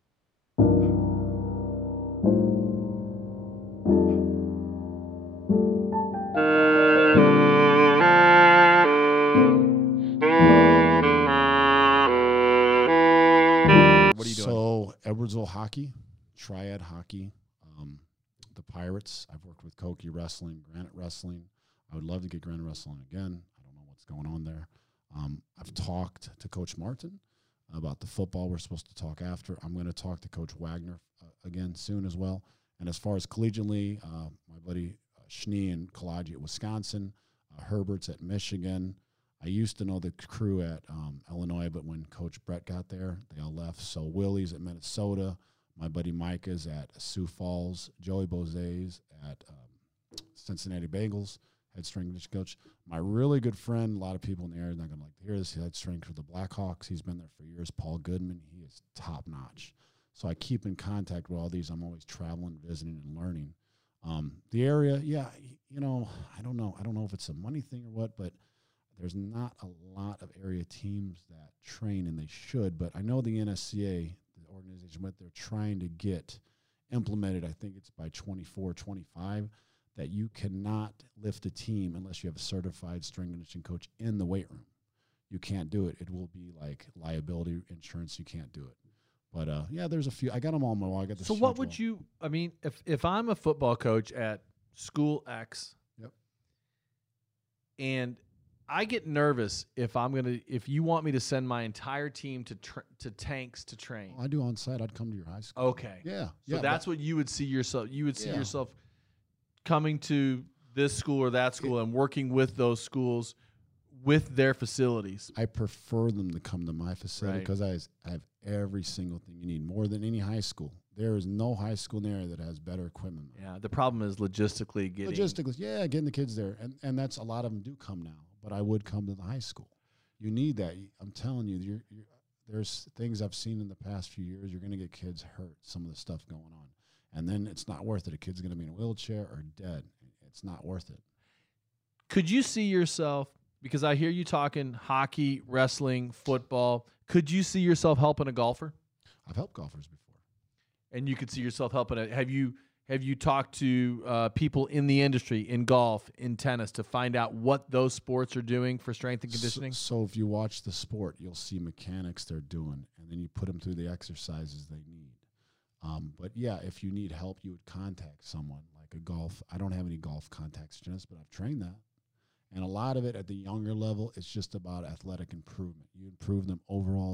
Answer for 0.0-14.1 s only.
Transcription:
0.58 3.87 C2 soft
0.58 3.87 G2 soft
0.58 3.84 F3 soft
0.58 3.87 D4 soft
0.58 2.23 D#4 soft
0.58 3.87 A#4 soft
2.23 3.87 A2 soft
2.23 3.86 G3 soft
2.23 3.87 D#4 soft
2.23 3.88 F4 soft
2.23 3.88 C5 soft
3.85 7.16 F2 soft
3.85 7.16 F3 soft
3.85 5.48 G3 soft
3.85 7.17 D#4 soft
3.90 5.51 A4 soft
5.49 7.14 G3 soft
5.49 7.16 A3 soft
5.49 7.17 F4 soft
5.49 7.17 A4 soft
5.92 6.17 A5 soft
6.14 6.42 G5 soft
6.34 7.19 D#3 medium
6.34 6.74 F5 soft
6.55 6.91 D#5 soft
6.76 7.01 D5 soft
6.96 7.25 C5 soft
7.13 10.43 A#2 soft
7.13 10.43 D3 soft
7.13 10.44 G3 soft
7.13 9.36 C4 soft
7.18 8.02 D3 medium
7.18 10.45 D4 soft
8.00 8.86 F3 medium
8.85 9.64 D3 medium
9.35 10.43 C3 soft
9.35 10.44 A#3 soft
9.35 10.44 C4 soft
10.22 10.98 E3 medium
10.39 13.66 E2 soft
10.39 13.67 E3 soft
10.44 13.69 G#3 soft
10.44 13.70 A#3 soft
10.49 13.71 D5 soft
11.02 11.28 D3 medium
11.27 12.09 C#3 medium
12.07 12.88 B2 medium
12.87 13.64 E3 medium
13.64 14.12 D#2 soft
13.64 14.12 D#3 soft
13.68 14.12 F3 soft
13.68 14.12 G3 medium
13.73 14.12 G3 soft
13.73 14.12 D4 soft

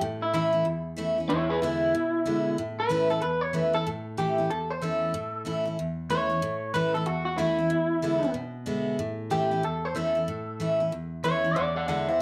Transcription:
0.01 0.63 A2 loud
0.22 0.33 E4 medium
0.33 0.53 E3 medium
0.33 0.53 A3 medium
0.33 0.53 C#4 medium
0.33 0.65 E4 loud
0.33 0.51 E4 loud
0.53 0.65 C#4 medium
0.53 0.64 E4 medium
0.65 1.27 E2 medium
0.97 1.17 E3 medium
0.97 1.17 A3 medium
0.97 1.17 C#4 medium
0.97 1.17 E4 medium
1.18 1.30 C#4 medium
1.18 1.29 E4 medium
1.29 1.91 E2 medium
1.29 1.50 E4 medium
1.29 1.49 C#5 medium
1.50 1.61 G#4 medium
1.50 1.61 B4 loud
1.62 1.93 D3 medium
1.62 1.93 G#3 medium
1.62 1.93 B3 medium
1.62 2.55 E4 loud
1.62 1.94 E4 loud
1.95 2.56 B2 medium
2.25 2.56 D3 medium
2.25 2.57 G#3 medium
2.25 2.57 B3 medium
2.25 2.57 E4 medium
2.58 3.20 A2 medium
2.80 3.10 B4 loud
2.89 3.09 E3 medium
2.89 3.09 A3 medium
2.89 3.10 C#4 loud
2.89 3.09 E4 medium
3.10 3.22 C#4 medium
3.10 3.21 E4 medium
3.10 3.22 A4 loud
3.21 3.83 E2 medium
3.21 3.41 B4 medium
3.41 3.54 C#5 loud
3.53 3.73 E3 medium
3.53 3.73 A3 medium
3.53 3.73 C#4 medium
3.53 3.72 E4 medium
3.53 3.74 B4 loud
3.73 3.86 C#4 soft
3.73 3.85 E4 medium
3.73 3.86 A4 loud
3.87 4.48 A2 medium
4.17 4.37 E3 medium
4.17 4.37 A3 medium
4.17 4.38 C#4 medium
4.17 4.37 E4 medium
4.17 4.49 G4 medium
4.38 4.50 C#4 medium
4.38 4.49 E4 medium
4.50 5.12 E2 medium
4.50 4.70 A4 medium
4.70 4.82 C5 medium
4.82 5.13 E3 medium
4.82 5.13 A3 medium
4.82 5.13 C#4 medium
4.82 5.14 E4 medium
4.82 5.75 A4 medium
5.14 5.76 A2 loud
5.45 5.65 E3 medium
5.45 5.65 A3 medium
5.45 5.66 C#4 medium
5.45 5.64 E4 medium
5.65 5.78 C#4 medium
5.65 5.77 E4 medium
5.79 6.40 E2 medium
6.10 6.30 E3 medium
6.10 6.30 A3 medium
6.10 6.30 C#4 medium
6.10 6.28 E4 medium
6.10 6.73 C#5 loud
6.30 6.42 C#4 soft
6.30 6.41 E4 medium
6.42 7.04 A2 loud
6.74 6.94 E3 medium
6.74 6.94 A3 medium
6.74 6.94 C#4 medium
6.74 6.94 E4 loud
6.74 6.94 B4 medium
6.94 7.07 C#4 medium
6.94 7.06 E4 medium
6.94 7.06 A4 loud
7.06 7.68 E2 medium
7.06 7.24 F#4 loud
7.25 7.37 F#4 loud
7.38 7.58 E3 medium
7.38 7.58 A3 medium
7.38 7.58 C#4 medium
7.38 8.32 E4 loud
7.38 7.57 E4 medium
7.58 7.71 C#4 soft
7.58 7.70 E4 medium
7.70 8.32 E2 medium
8.02 8.22 D3 medium
8.02 8.22 G#3 medium
8.02 8.23 B3 loud
8.02 8.22 E4 loud
8.23 8.35 B3 medium
8.23 8.34 E4 medium
8.34 8.96 B2 medium
8.66 8.97 D3 medium
8.66 8.98 G#3 medium
8.66 8.98 B3 medium
8.66 8.98 E4 medium
8.99 9.61 A2 medium
9.30 9.50 E3 medium
9.30 9.51 A3 medium
9.30 9.51 C#4 medium
9.30 9.50 E4 medium
9.30 9.62 G4 loud
9.51 9.64 C#4 medium
9.51 9.63 E4 medium
9.63 10.25 E2 medium
9.63 9.85 A4 medium
9.85 9.96 C5 medium
9.95 10.15 E3 medium
9.95 10.15 A3 medium
9.95 10.15 C#4 medium
9.95 10.14 E4 medium
9.95 10.89 A4 loud
10.15 10.28 C#4 medium
10.15 10.27 E4 medium
10.28 10.90 A2 medium
10.60 10.79 E3 medium
10.60 10.79 A3 medium
10.60 10.80 C#4 medium
10.60 10.79 E4 medium
10.80 10.92 C#4 medium
10.80 10.91 E4 medium
10.92 11.54 E2 medium
11.24 11.43 E3 medium
11.24 11.43 A3 medium
11.24 11.44 C#4 loud
11.24 11.43 E4 medium
11.24 11.57 C#5 loud
11.44 11.56 C#4 medium
11.44 11.56 E4 medium
11.56 12.18 E2 medium
11.56 11.75 D5 medium
11.56 11.76 F#5 loud
11.76 11.87 D5 medium
11.76 11.87 F#5 loud
11.88 12.07 D3 medium
11.88 12.08 G#3 medium
11.88 12.08 B3 medium
11.88 12.07 E4 medium
11.88 12.08 D5 medium
11.88 12.09 F#5 loud
12.08 12.20 B3 medium
12.08 12.20 E4 medium
12.08 12.20 C5 medium
12.08 12.20 E5 loud

